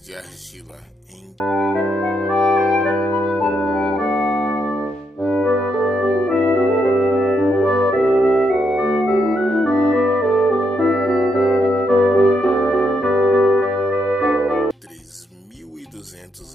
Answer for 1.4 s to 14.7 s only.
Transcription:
1.40 1.71 G2 soft
1.40 2.81 G3 soft
1.40 1.73 D4 soft
1.40 1.76 B4 soft
1.48 1.74 G5 medium
1.74 2.82 G2 soft
1.74 2.27 E4 soft
1.74 2.31 C5 soft
1.74 1.81 E5 medium
2.02 2.08 F#5 medium
2.28 3.42 E4 medium
2.28 2.59 D5 medium
2.28 2.83 G5 medium
2.58 2.87 C5 soft
2.84 3.43 G2 medium
2.84 3.40 G3 soft
2.84 3.41 B4 soft
2.84 2.91 D5 medium
3.12 3.18 B5 medium
3.40 4.01 E2 soft
3.40 4.01 G3 soft
3.40 3.99 D4 soft
3.40 3.98 B4 soft
3.40 3.47 A5 medium
3.72 3.92 G5 medium
3.92 3.98 G5 soft
3.98 4.88 D2 soft
3.98 4.88 A3 soft
3.98 4.86 D4 soft
3.98 4.86 D5 soft
3.98 4.58 F#5 medium
5.17 5.67 G2 soft
5.17 5.43 D4 medium
5.17 5.69 B4 soft
5.45 6.00 B3 soft
5.45 5.73 B4 medium
5.45 6.00 D5 soft
5.73 6.22 G2 medium
5.73 5.86 A4 medium
5.73 6.27 D5 medium
6.01 6.28 B3 soft
6.01 6.14 G4 medium
6.01 6.28 D5 soft
6.15 6.29 F#4 medium
6.28 6.76 G2 medium
6.28 6.55 C4 soft
6.28 6.56 E4 medium
6.28 6.82 E5 medium
6.28 6.55 E5 soft
6.55 7.09 C4 soft
6.55 6.71 F#4 medium
6.55 7.09 E5 soft
6.70 6.84 A4 medium
6.82 7.31 G2 medium
6.82 7.36 G4 medium
6.82 6.89 C5 medium
7.10 7.36 C4 soft
7.10 7.95 D5 medium
7.10 7.37 E5 soft
7.37 7.86 G2 medium
7.37 7.53 D4 medium
7.51 7.65 G4 medium
7.63 7.91 B3 soft
7.63 7.92 B4 medium
7.63 7.91 D5 soft
7.92 8.43 C2 medium
7.92 8.20 C4 soft
7.92 8.51 G4 medium
7.92 8.20 E5 soft
7.92 8.20 E5 medium
8.21 8.49 C4 soft
8.21 8.51 E5 soft
8.21 8.49 E5 soft
8.49 9.00 D2 medium
8.49 9.09 F#4 medium
8.49 9.36 F#5 medium
8.78 9.35 A3 soft
8.78 9.00 D5 soft
9.07 9.58 D2 soft
9.07 9.21 G4 medium
9.07 9.38 E5 soft
9.22 9.38 E4 medium
9.36 9.64 A3 soft
9.36 9.50 F#4 medium
9.36 9.65 F#5 soft
9.51 9.66 E4 medium
9.64 10.16 G2 soft
9.64 9.92 B3 soft
9.64 9.92 D4 medium
9.64 9.93 D5 soft
9.64 10.23 E5 medium
9.93 10.21 B3 soft
9.93 10.23 B4 medium
9.93 10.22 D5 soft
10.22 10.72 G2 soft
10.22 10.49 B3 soft
10.22 10.52 A4 medium
10.22 11.35 D5 soft
10.22 10.50 D5 soft
10.50 10.76 B3 soft
10.50 10.78 G4 medium
10.50 10.79 D5 soft
10.77 11.27 G2 soft
10.77 11.05 C4 soft
10.77 10.91 E4 medium
10.77 11.06 E5 soft
11.06 11.32 C4 soft
11.06 11.32 F#4 medium
11.06 11.33 E5 soft
11.32 11.82 G2 medium
11.32 11.59 C4 soft
11.32 11.68 G4 medium
11.32 11.60 C5 medium
11.32 11.61 E5 soft
11.60 11.87 C4 soft
11.60 11.66 E5 medium
11.60 11.88 E5 soft
11.87 12.29 G2 medium
11.87 12.14 B3 medium
11.87 12.13 B4 medium
11.87 12.43 D5 medium
11.87 12.15 D5 medium
12.15 12.42 B3 medium
12.15 12.28 G4 medium
12.15 12.44 D5 soft
12.43 12.95 D2 medium
12.43 12.71 C4 medium
12.43 12.56 F#4 medium
12.43 13.04 D5 medium
12.43 12.73 D5 medium
12.71 13.01 C4 medium
12.71 12.85 F#4 medium
12.71 13.02 D5 soft
13.01 13.55 G2 medium
13.01 13.31 B3 soft
13.01 13.90 G4 medium
13.01 13.92 B4 medium
13.01 13.31 D5 soft
13.31 13.61 B3 soft
13.31 13.61 D5 soft
13.62 14.14 G2 soft
13.62 13.75 G4 soft
13.62 13.91 D5 soft
13.91 14.50 B4 medium
13.91 14.20 D5 soft
14.21 14.71 D2 medium
14.21 14.34 D4 soft
14.21 14.33 D5 soft
14.21 14.29 F#5 medium
14.49 14.71 E4 medium
14.49 14.71 A4 medium
14.49 14.62 D5 soft
14.49 14.57 F#5 soft

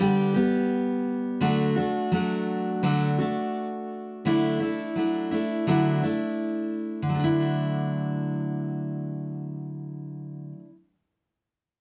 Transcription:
0.00 0.35 D3 medium
0.00 0.36 G3 medium
0.00 0.35 B3 medium
0.00 0.33 G4 medium
0.34 1.41 G3 soft
0.34 1.42 B3 soft
0.34 1.41 G4 medium
1.41 1.77 D3 medium
1.41 1.77 F#3 medium
1.41 1.77 A3 medium
1.41 1.76 D4 medium
1.41 1.75 F#4 medium
1.76 2.12 A3 soft
1.76 2.12 D4 soft
1.76 2.12 F#4 medium
2.12 2.83 F#3 medium
2.12 2.83 A3 medium
2.12 2.84 D4 medium
2.12 2.84 F#4 medium
2.83 3.18 D3 medium
2.83 3.19 F#3 medium
2.83 3.19 A3 medium
2.83 3.19 D4 medium
2.83 3.17 F#4 medium
3.18 4.26 A3 soft
3.18 4.26 D4 soft
3.18 4.26 F#4 soft
4.25 4.60 D3 medium
4.25 4.61 F#3 medium
4.25 4.61 A3 medium
4.25 4.60 D4 medium
4.25 4.59 E4 medium
4.60 4.96 A3 soft
4.60 4.96 D4 soft
4.60 4.95 E4 soft
4.96 5.31 F#3 medium
4.96 5.32 A3 medium
4.96 5.31 D4 medium
4.96 5.30 E4 medium
5.31 5.67 A3 soft
5.31 5.67 D4 soft
5.31 5.67 E4 soft
5.67 6.02 D3 medium
5.67 6.03 F#3 medium
5.67 6.03 A3 medium
5.67 6.03 D4 medium
5.67 6.01 E4 medium
6.02 7.14 A3 soft
6.02 7.19 D4 soft
6.02 7.12 E4 soft
7.02 10.52 D3 medium
7.09 10.59 F#3 medium
7.15 10.65 A3 medium
7.19 10.69 D4 medium
7.24 10.74 E4 medium

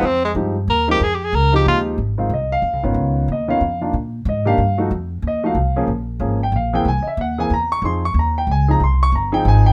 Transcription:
0.02 0.34 F2 medium
0.02 0.24 C4 loud
0.25 0.32 G#3 medium
0.35 0.67 G2 medium
0.35 0.54 F3 medium
0.35 0.54 G#3 medium
0.35 0.54 C4 medium
0.35 0.54 D#4 medium
0.35 0.54 G4 medium
0.68 1.00 D#2 medium
0.68 0.88 A#4 medium
0.88 0.99 F3 medium
0.88 1.00 G#3 medium
0.88 1.00 C4 medium
0.88 1.00 D#4 medium
0.88 1.05 G4 medium
0.88 1.00 A#4 medium
1.00 1.32 F2 medium
1.00 1.16 G#4 loud
1.14 1.26 G4 medium
1.24 1.37 G#4 medium
1.33 1.65 C#2 medium
1.33 1.55 A#4 medium
1.52 1.95 F3 medium
1.52 1.95 G#3 medium
1.52 1.96 C4 medium
1.52 1.96 D#4 medium
1.52 1.96 G4 medium
1.52 1.66 G4 medium
1.66 1.97 D#2 medium
1.66 1.79 F4 medium
1.98 2.29 G#1 medium
2.18 2.30 D#3 medium
2.18 2.29 G#3 medium
2.18 2.29 C4 medium
2.18 2.30 F4 medium
2.29 2.61 C2 medium
2.34 2.52 D#5 medium
2.52 2.82 F5 loud
2.62 2.73 D#2 medium
2.73 2.83 C2 medium
2.83 2.94 G#1 medium
2.83 3.26 D#3 medium
2.83 3.26 B3 medium
2.83 3.26 C#4 medium
2.83 3.26 F4 medium
2.94 3.27 C#2 medium
3.28 3.60 D#2 medium
3.28 3.50 D#5 medium
3.48 3.60 D#3 medium
3.48 3.60 B3 medium
3.48 3.60 C#4 medium
3.48 3.60 F4 medium
3.48 3.80 F5 medium
3.61 3.92 F2 medium
3.81 3.92 D#3 medium
3.81 3.93 A#3 medium
3.81 3.93 D4 medium
3.81 3.93 F4 medium
3.93 4.25 A#2 medium
4.25 4.57 G#2 medium
4.25 4.47 D#5 medium
4.45 4.57 D#3 medium
4.45 4.57 A#3 medium
4.45 4.57 D4 medium
4.45 4.57 G4 medium
4.45 4.77 F5 loud
4.58 4.90 G2 medium
4.78 4.89 F3 medium
4.78 4.89 A3 medium
4.78 4.89 D#4 medium
4.78 4.90 F#4 medium
4.91 5.22 F2 medium
5.22 5.54 D#2 medium
5.27 5.45 D#5 medium
5.43 5.55 F3 medium
5.43 5.55 A3 medium
5.43 5.55 D#4 medium
5.43 5.55 F#4 medium
5.43 5.75 F5 medium
5.55 5.87 C2 medium
5.76 5.87 F3 medium
5.76 5.87 A#3 medium
5.76 5.87 C#4 medium
5.76 5.87 G#4 medium
5.87 6.19 A#1 medium
6.20 6.51 G#1 medium
6.20 6.38 F3 medium
6.20 6.38 A#3 medium
6.20 6.39 C#4 medium
6.20 6.39 G#4 medium
6.43 6.54 G5 medium
6.52 6.84 A#1 medium
6.52 6.74 F5 medium
6.73 6.84 E3 medium
6.73 6.84 A#3 medium
6.73 6.84 C4 medium
6.73 6.85 G#4 medium
6.73 6.86 G5 medium
6.85 7.04 C2 medium
6.85 7.06 G#5 medium
7.02 7.04 D#5 medium
7.02 muted upright bass stroke soft
7.07 7.19 E5 medium
7.17 7.49 D#2 medium
7.17 7.39 F#5 medium
7.38 7.49 E3 medium
7.38 7.49 A#3 medium
7.38 7.49 C4 medium
7.38 7.49 G#4 medium
7.38 7.51 G#5 medium
7.50 7.81 E2 medium
7.50 7.71 A#5 medium
7.72 7.83 C#6 loud
7.82 8.14 F2 medium
7.82 8.01 F3 medium
7.82 8.01 C4 soft
7.82 8.01 D#4 soft
7.82 8.01 G#4 medium
7.82 8.03 C6 medium
8.05 8.16 C#6 loud
8.14 8.46 D#2 medium
8.19 8.37 A#5 medium
8.38 8.49 G5 medium
8.47 8.79 C#2 medium
8.51 8.69 G#5 medium
8.68 8.79 F3 medium
8.68 8.79 C4 medium
8.68 8.79 D#4 medium
8.68 8.79 G#4 medium
8.68 8.81 A#5 medium
8.80 9.11 C2 medium
8.80 9.01 C6 medium
9.03 9.13 C#6 loud
9.12 9.44 G1 medium
9.12 9.33 A#5 medium
9.32 9.72 F3 medium
9.32 9.72 C4 medium
9.32 9.72 D#4 medium
9.32 9.72 G#4 medium
9.32 9.45 G5 loud
9.45 9.72 G#1 medium
9.45 9.66 G#5 loud
9.66 9.72 G5 loud

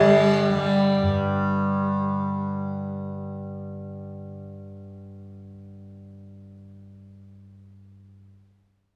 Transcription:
0.00 1.02 G2 medium
0.00 6.63 D3 medium
0.00 0.50 G3 medium
0.00 3.09 G3 medium
0.50 7.04 G3 medium
1.02 8.17 G2 medium

